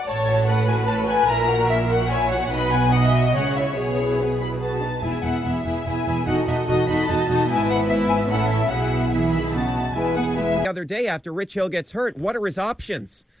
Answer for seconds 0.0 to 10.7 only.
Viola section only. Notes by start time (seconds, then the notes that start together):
0.07 C#5
0.48 B4
1.29 A#4
2.10 C#5
2.52 B4
2.93 D#5
3.35 C#5
3.77 G#4
5.03 B3 E4
5.23 B3 E4
5.43 B3 E4
5.65 B3 E4
5.86 B3 E4
6.06 B3 E4
6.26 D#4 F#4
6.47 D#4 F#4
6.67 D#4 F#4
6.88 D#4 F#4
7.08 D#4 F#4
7.29 D#4 F#4
7.48 B3 E4
7.89 B3 E4
8.30 C#4 E4
8.71 B3 E4
9.13 B3 E4
9.53 B3 D#4
9.95 G#3 E4
10.15 B3 G#4
10.37 G#3 E4
10.57 B3 G#4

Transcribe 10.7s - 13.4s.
other day after Rich Hill gets hurt. What are his options?